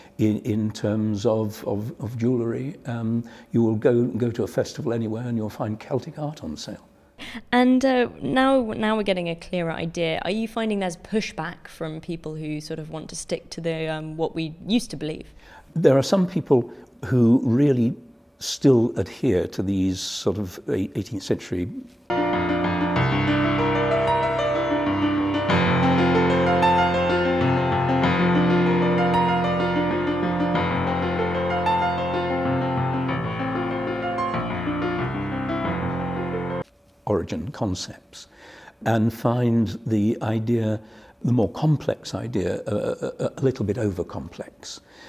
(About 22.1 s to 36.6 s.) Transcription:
Already playing: A#1 F2 D4 F4 A#4 D5 F5 A#5
22.17 D4
22.33 F2
22.49 D4
22.64 F2
22.80 D4
22.96 C2
23.12 G2
23.27 D4
23.44 E4
23.58 A#4
23.75 D5
23.91 E5
24.07 A#5
24.23 E5
24.39 D5
24.55 E4
24.70 D4
24.86 G2
25.02 D4
25.18 G2
25.34 D4
25.49 F1 F2
25.67 C3
25.83 C4
25.98 F4
26.15 A4
26.30 C5
26.46 F5
26.62 A5
26.78 F5
26.94 C5
27.09 F4
27.25 C4
27.41 C3
27.57 C4
27.72 C3
27.89 C4
28.02 F1 F2
28.19 F3
28.35 D4
28.50 F4
28.66 A#4
28.82 D5
28.98 F5
29.14 A#5
29.28 F5
29.44 D5
29.60 F4
29.76 D4
29.91 F3
30.07 D4
30.23 F3
30.40 D4
30.54 F1 F2
30.71 C3
30.87 C4
31.02 F4
31.19 A4
31.35 C5
31.50 F5
31.66 A5
31.82 F5
31.98 C5
32.14 F4
32.30 C4
32.45 C3
32.61 C4
32.77 C3
32.94 C4
33.08 A1
33.24 A2
33.39 C4
33.55 F4
33.71 C5
33.87 F4
34.02 F5
34.18 C6
34.34 A#1
34.50 F2
34.66 D4
34.82 F4
34.98 C2
35.14 G2
35.32 C4
35.49 E4
35.64 F1 F2
35.82 C3
35.99 C4
36.16 F4
36.33 A4
36.50 C5

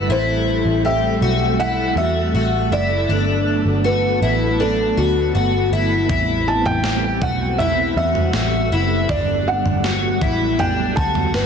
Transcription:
Already playing: A3 B4
0.09 A1 G3 C4 E4 A4 C5
0.65 A1
0.85 G4 E5
1.21 B1 F#4
1.60 E4 F#5
1.96 E2 F#4 E5
2.34 A1 F#4
2.71 F#1 E4 D5
3.09 G1 F#3 B3 D4
3.65 G1
3.84 F#4 B4
4.22 A1 E4
4.60 D4 A4
4.97 D2 F#4
5.35 G1 F#4
5.72 G1 E4
6.09 A1 G3 C4 E4, kick, floor tom
6.48 A5
6.65 A1 G5, floor tom
6.84 G4, snare
7.22 B1 F#4 F#5, kick, floor tom
7.58 E4 E5, floor tom
7.96 E2 F#4 E5
8.15 floor tom
8.33 A1 F#4, snare
8.71 F#1 E4
9.09 G1 F#3 B3 D4 D5, kick, floor tom
9.48 F#5
9.66 G1, floor tom
9.84 F#4, snare
10.21 A1 E4, kick, floor tom
10.59 D4 G5, floor tom
10.96 D2 F#4 A5, kick
11.15 floor tom
11.34 G1 F#4 B4, snare

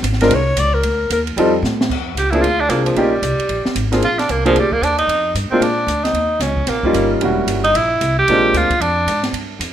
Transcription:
0.02 G#1, hi-hat pedal, ride
0.13 snare
0.21 G#3 C4 D4 F4 A#4, snare, ride
0.29 C2, ride
0.34 C#5
0.57 C#2 D5, hi-hat pedal, ride
0.74 A#4
0.83 D2, ride
1.10 D#2 A#4, hi-hat pedal, ride
1.27 ride
1.36 F2 G3 C4 D#4 F4 A4, ride
1.62 A2, snare, hi-hat pedal
1.81 snare
1.89 F2, kick, crash
2.15 C#2 G4, hi-hat pedal, ride
2.31 A#3 C4 D4 E4 F4 G#4, ride
2.42 D2 F4, ride
2.60 D4
2.69 C2 A#3 C4 D4 F4 G#4, hi-hat pedal, ride
2.86 F3, ride
2.95 A#1 G3 A#3 C#4 D#4 F4 G4, ride
3.22 C2, hi-hat pedal, ride
3.38 muted upright bass stroke, ride
3.49 A#1, ride
3.65 muted upright bass stroke, snare
3.75 G#1, hi-hat pedal, ride
3.92 A#3 C4 D4 F4 G#4, snare, ride
4.02 A#1 F4, ride
4.19 D4, snare, ride
4.29 C2 A#3, hi-hat pedal, ride
4.45 F3 A#3 C4 D4 F4 G#4, ride
4.56 D2 G3, ride
4.72 A#3, kick
4.81 D#2 D4, hi-hat pedal, ride
4.98 D#4, ride
5.07 F2, ride
5.34 G2, hi-hat pedal, ride
5.50 G#3 A#3 C4 D4 F4, muted upright bass stroke
5.60 A#2 D4, ride
5.86 D2, hi-hat pedal, ride
6.04 D#4, snare, ride
6.13 D#2, ride
6.40 C#2 C#4, snare, hi-hat pedal, ride
6.56 kick
6.67 A#1 A#3, snare, ride
6.83 G3 A#3 C#4 D#4 F4, kick
6.93 G1, hi-hat pedal, ride
7.21 E1 G3 A#3 C#4 E4 F#4, ride
7.47 G1, hi-hat pedal, ride
7.64 D#4, ride
7.74 A#1 E4, ride
8.01 C2, hi-hat pedal, ride
8.19 G4
8.28 A#1 G#3 A#3 C4 D4 F4, ride
8.53 D2 F4, hi-hat pedal, ride
8.70 muted upright bass stroke, kick, ride
8.80 F2 D4, ride
9.06 G#2, hi-hat pedal, ride
9.23 snare, ride
9.33 G2, ride
9.59 F2, hi-hat pedal, ride

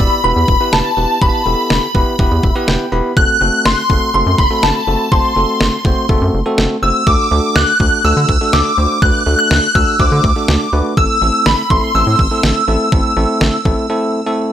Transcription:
Already playing: B5
0.00 B3 E4 G4 D5, kick
0.24 E1 B3 E4 G4 B4 B5
0.36 E2
0.48 E1, kick
0.61 B3 E4 G4 B4
0.73 E1 A5, snare
0.97 E1 B3 E4 G4 B4
1.22 E1 B3 E4 G4 B4 B5, kick
1.46 E1 B3 E4 G4 A4
1.70 E1, snare
1.95 E1 B3 E4 G4 B4, kick
2.19 E1 B3 E4 G4 B4, kick
2.31 E2
2.43 E1 E5, kick
2.56 B3 E4 G4 B4
2.68 E1 G5, snare
2.92 E1 B3 E4 G4 B4 B5
3.17 F#1 A3 C4 F#4 A4 F#6, kick
3.41 F#1 A3 C4 F#4 A4
3.65 F#1 C6, snare
3.90 F#1 A3 C4 F#4 A4, kick
4.14 F#1 A3 C4 F#4 A4 C6
4.26 F#2
4.38 F#1 B5, kick
4.51 A3 C4 F#4 A4
4.63 F#1 A5, snare
4.87 F#1 A3 C4 F#4 A4
5.12 F#1 A3 C4 F#4 C5 C6, kick
5.36 F#1 A3 C4 F#4 A4
5.60 F#1, snare
5.85 F#1 A3 C4 F#4 C5, kick
6.09 F#1 A3 C4 F#4 A4, kick
6.21 F#2
6.34 F#1
6.46 A3 C4 F#4 A4
6.58 F#1, snare
6.83 F#1 A3 C4 F#4 C5 E6
7.07 D2 A3 D4 F#4 A4 D6, kick
7.31 D2 A3 D4 F#4 A4
7.56 D2 F#6, snare
7.80 D2 A3 D4 F#4 A4, kick
8.04 D2 A3 D4 F#4 A4 E6
8.17 D3
8.29 D2, kick
8.41 A3 D4 F#4 A4
8.53 D2 D6, snare
8.78 D2 A3 D4 F#4 C5
9.02 D2 A3 D4 F#4 B4 F#6, kick
9.26 D2 A3 D4 F#4 A4
9.39 F#6
9.51 D2, snare
9.75 D2 A3 D4 F#4 A4 E6, kick
10.00 D2 A3 D4 F#4 C5 D6, kick
10.12 D3
10.24 D2, kick
10.36 A3 D4 F#4 A4
10.48 D2, snare
10.73 D2 A3 D4 F#4 B4
10.97 A1 A3 C4 E4 A4 E6, kick
11.22 A1 A3 C4 E4 A4
11.46 A1 B5, snare
11.70 A1 A3 C4 E4 A4 C6, kick
11.95 A1 A3 C4 E4 A4 E6
12.07 A2
12.19 A1, kick
12.31 A3 C4 E4 A4
12.43 A1, snare
12.68 A1 A3 C4 E4 A4
12.92 A1 A3 C4 E4 A4, kick
13.17 A1 A3 C4 E4 A4
13.41 A1, snare
13.65 A1 A3 C4 E4 A4, kick
13.90 A3 C4 E4 A4
14.26 A3 C4 E4 A4

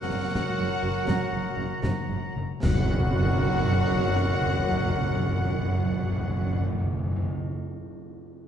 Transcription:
Already playing: F#2 C#3 F#3 F#4 A#4 C#5 F#5
0.11 F#1 F#2 F#4
0.35 F#1 F#2 C#5 F#5, concert bass drum, snare
0.59 F#1 F#2 A#4
0.83 F#1 F#2
1.07 F#1 F#2 A#5, concert bass drum, snare
1.32 F#1 F#2 C#3
1.57 F#1 F#2 F#4
1.82 F#1 F#2 C#5 A#5, concert bass drum, snare
2.09 F#1 F#2 A#4
2.36 F#1 F#2 F#4
2.63 F#1 F#2 F#3 F#4 A#4 F#5, concert bass drum, snare, crash, tam-tam
2.70 F#2 F#3
2.76 F#2 C#4
2.82 F#2 F#4
2.89 F#2 A#4
2.95 F#2 F#5
3.02 F#2
3.08 F#2
3.15 F#2
3.21 F#2
3.28 F#2
3.34 F#2
3.40 F#2
3.46 F#2
3.53 F#2
3.59 F#2
3.66 F#2
3.72 F#2
3.78 F#2
3.84 F#2
3.90 F#2
3.96 F#2
4.03 F#2
4.09 F#2
4.15 F#2
4.21 F#2
4.28 F#2
4.34 F#2
4.40 F#2
4.47 F#2
4.54 F#2
4.59 F#2
4.66 F#2
4.72 F#2
4.78 F#2
4.84 F#2
4.90 F#2
4.96 F#2
5.02 F#2
5.08 F#2
5.14 F#2
5.20 F#2
5.27 F#2
5.33 F#2
5.40 F#2
5.46 F#2
5.53 F#2
5.59 F#2
5.65 F#2
5.72 F#2
5.78 F#2
5.84 F#2
5.91 F#2
5.97 F#2
6.03 F#2
6.09 F#2
6.16 F#2
6.22 F#2
6.28 F#2
6.34 F#2
6.41 F#2
6.47 F#2
6.53 F#2
6.60 F#2
6.66 F#2
6.72 F#2
6.78 F#2
6.84 F#2
6.91 F#2
6.97 F#2
7.04 F#2
7.10 F#2
7.16 F#2
7.22 F#2

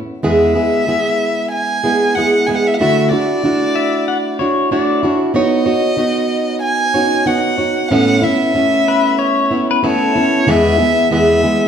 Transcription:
Already playing: A2 A3
0.23 E2 E3 G#3 B3 E4 G#4 E5
0.55 G#3 B3 E4 G#4
0.87 G#3 B3 E4 G#4
1.51 G#5
1.84 G#3 B3 E4 G#4
2.15 G#3 B3 E4 G#4 F#5
2.47 G#3 B3 E4 G#4 G#5
2.55 F#5
2.67 E5
2.74 F#5
2.80 D3 A3 D4 E4 F#4 E5
3.11 D4 E4 F#4 D5
3.44 A3 D4 E4 F#4
3.76 E5
4.08 F#5
4.39 D4 E4 F#4 C#5
4.71 A3 D4 E4 F#4 D5
5.03 D4 E4 F#4
5.07 C#5
5.34 B3 D#4 F#4 C#5 D#5
5.39 C#5
5.66 D#4 F#4 C#5
5.97 B3 D#4 F#4 C#5
6.62 G#5
6.94 B3 D#4 F#4 C#5
7.26 B3 D#4 F#4 C#5 F#5
7.58 D#4 F#4 C#5
7.90 A2 A3 B3 C#4 E4 A4 C#5 F#5
8.22 B3 C#4 E4 E5
8.55 A3 B3 C#4 E4
8.88 B4
9.19 C#5
9.51 B3 C#4 E4
9.71 B4
9.83 A3 B3 C#4 E4 A4 C#5
10.16 B3 C#4 E4
10.46 E2 E3 G#3 B3 E4 G#4 E5
10.78 G#3 B3 E4 G#4
11.11 E2 E3 G#3 B3 E4 G#4 E5
11.43 G#3 B3 E4 G#4

